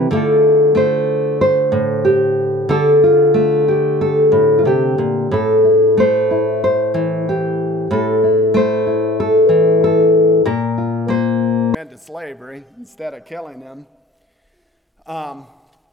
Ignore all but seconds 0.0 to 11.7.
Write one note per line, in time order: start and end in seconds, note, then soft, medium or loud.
0.00 0.10 E3 medium
0.00 0.11 A3 medium
0.00 0.11 C4 soft
0.00 0.11 G4 medium
0.00 0.11 A4 medium
0.11 2.68 D3 medium
0.11 0.74 A3 soft
0.11 2.72 E4 soft
0.11 2.04 F4 soft
0.11 0.76 A4 medium
0.75 3.34 A3 medium
0.75 1.40 C5 medium
1.41 2.70 C5 loud
1.72 2.69 A2 medium
2.05 3.01 G4 medium
2.69 5.32 D3 medium
2.69 3.67 A4 medium
3.04 3.67 F4 medium
3.34 5.97 A3 medium
3.68 4.58 G4 medium
4.01 5.25 A4 medium
4.32 4.65 A2 medium
4.59 4.66 F4 medium
4.65 4.98 C3 medium
4.65 5.32 G4 medium
4.98 5.31 A#2 soft
5.31 7.89 A2 medium
5.31 5.99 A4 medium
5.64 6.30 E4 soft
5.97 7.87 A3 medium
5.97 6.63 C5 medium
6.31 7.27 E4 soft
6.64 7.92 C5 medium
6.94 7.87 E3 medium
7.29 8.23 G4 medium
7.91 10.44 A2 medium
7.91 8.56 A4 medium
8.24 8.86 E4 soft
8.54 10.41 A3 medium
8.54 9.19 C5 medium
8.87 10.45 E4 soft
9.20 9.82 A4 medium
9.49 10.41 E3 medium
9.84 10.46 A4 medium
10.45 11.75 A#2 medium
10.45 11.09 A#4 medium
10.78 11.75 F4 soft
11.08 11.75 A#3 medium
11.08 11.73 C5 medium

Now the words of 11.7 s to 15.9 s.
into slavery instead of killing him. Um,